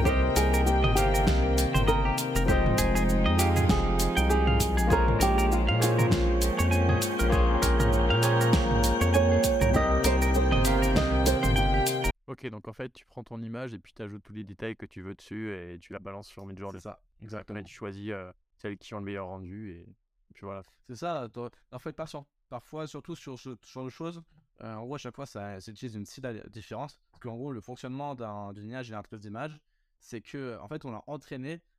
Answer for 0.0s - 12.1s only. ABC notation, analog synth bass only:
X:1
M:4/4
L:1/16
Q:"Swing 16ths" 1/4=99
K:Bbdor
V:1 name="Analog synth bass" clef=bass
C,, z C,,3 G,,,3 C,,2 z G,,,2 z2 F,,,- | F,,, z F,,,3 F,,3 F,,,2 z C,,4 B,,,- | B,,, z B,,,3 B,,3 B,,,2 z F,,2 z2 B,,,- | B,,, z B,,,3 B,,3 B,,,2 z F,,2 z2 C,,- |
C,, z C,,3 G,,,3 C,,2 z G,,,2 z2 F,,, |]